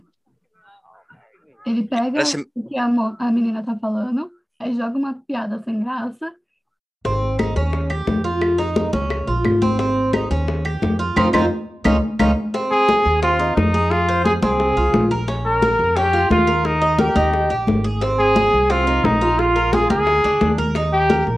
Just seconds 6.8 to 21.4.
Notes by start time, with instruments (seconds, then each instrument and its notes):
7.04 upright bass G#1, cuban tres C4, high bongo, high conga
7.22 high conga
7.39 cuban tres D#4, high bongo, high conga, claves
7.56 upright bass D#2, cuban tres C#4, high bongo, high conga
7.73 high bongo, high conga
7.90 cuban tres G4, high bongo, high conga, claves
8.07 upright bass F2, high bongo, low bongo, high conga
8.24 cuban tres F4, high bongo, high conga
8.42 high bongo, high conga, claves
8.58 cuban tres D#4, high bongo, high conga
8.76 high bongo, high conga
8.93 upright bass C#2, cuban tres C#4, high bongo, high conga
9.10 high bongo, high conga, claves
9.28 upright bass A#1, cuban tres F4, high conga
9.45 upright bass G#1, high bongo, low bongo, high conga, claves
9.62 cuban tres C4, high bongo, high conga
9.79 cuban tres C4, high bongo, high conga
9.96 high conga
10.13 cuban tres D#4, high bongo, high conga, claves
10.31 upright bass D#2, cuban tres C#4, high bongo, high conga
10.48 high bongo, high conga
10.65 cuban tres G4, high bongo, high conga, claves
10.82 upright bass F2, high bongo, low bongo, high conga
10.99 cuban tres F4, high bongo, high conga
11.16 upright bass F2, cuban tres C4 D#4 F4, low bongo, high conga, claves
11.33 upright bass F2, cuban tres C4 D#4 F4, low bongo, high conga, claves
11.85 upright bass C#2, cuban tres C#4 D#4 F4, low bongo, high conga, claves
12.19 upright bass C#2, cuban tres C#4 D#4 F4, low bongo, high conga, claves
12.54 cuban tres C4, high bongo, high conga
12.71 trumpet G#4, high conga
12.88 cuban tres G#4, high bongo, high conga
13.05 upright bass D#2, high bongo, high conga
13.22 cuban tres C4, trumpet F4, high bongo, high conga
13.39 cuban tres D#4, high bongo, high conga
13.56 upright bass F2, trumpet D#4, high bongo, low bongo, high conga
13.74 cuban tres G#4, high bongo, high conga
13.91 trumpet F4, high bongo, high conga
14.08 cuban tres C5, high bongo, high conga
14.25 trumpet G#4, cuban tres G#4, high bongo, high conga
14.42 upright bass C2, cuban tres C4, trumpet G#4, high bongo, high conga
14.60 high bongo, high conga
14.76 upright bass C2, cuban tres F4, high conga
14.93 upright bass A#1, high bongo, low bongo, high conga
15.11 cuban tres A#4, high bongo, high conga
15.28 cuban tres C#4, high bongo, high conga
15.45 trumpet A#4, high conga
15.62 cuban tres A#4, high bongo, high conga
15.79 upright bass F2, high bongo, high conga
15.96 cuban tres C#4, trumpet G4, high bongo, high conga
16.13 cuban tres F4, high bongo, high conga
16.30 upright bass D#2, trumpet F4, high bongo, low bongo, high conga
16.47 cuban tres A#4, high bongo, high conga
16.65 trumpet D#4, high bongo, high conga
16.82 cuban tres D#5, high bongo, high conga
16.99 trumpet G4, cuban tres A#4, high bongo, high conga
17.16 upright bass D#2, cuban tres D#4, high bongo, high conga
17.33 high bongo, high conga
17.50 upright bass A#1, cuban tres G4, high conga
17.67 upright bass G#1, high bongo, low bongo, high conga
17.84 cuban tres G#4, high bongo
18.01 cuban tres C4, high bongo, high conga
18.18 trumpet G#4, high conga
18.36 cuban tres G#4, high bongo, high conga
18.53 upright bass C2, high bongo, high conga
18.70 cuban tres C4, trumpet F4, high bongo, high conga
18.87 cuban tres D#4, high bongo, high conga
19.04 upright bass A#1, trumpet D#4, high bongo, low bongo, high conga
19.21 cuban tres F4, high bongo, high conga
19.38 trumpet F4, high bongo, high conga
19.56 cuban tres A#4, high bongo, high conga
19.73 cuban tres F4, trumpet G#4, high bongo, high conga
19.90 upright bass D2, cuban tres A#3, trumpet G#4, high bongo, high conga
20.07 high bongo, high conga
20.24 upright bass D2, cuban tres D4, high conga
20.41 upright bass D#2, high bongo, low bongo, high conga
20.58 cuban tres A#4, high bongo, high conga
20.75 cuban tres D#4, high bongo, high conga
20.93 trumpet G4, high conga
21.10 cuban tres A#4, high bongo, high conga
21.27 upright bass A#1, high bongo, high conga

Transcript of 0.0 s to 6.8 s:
Ele pega Parece- o que a, a menina tá falando, aí joga uma piada sem graça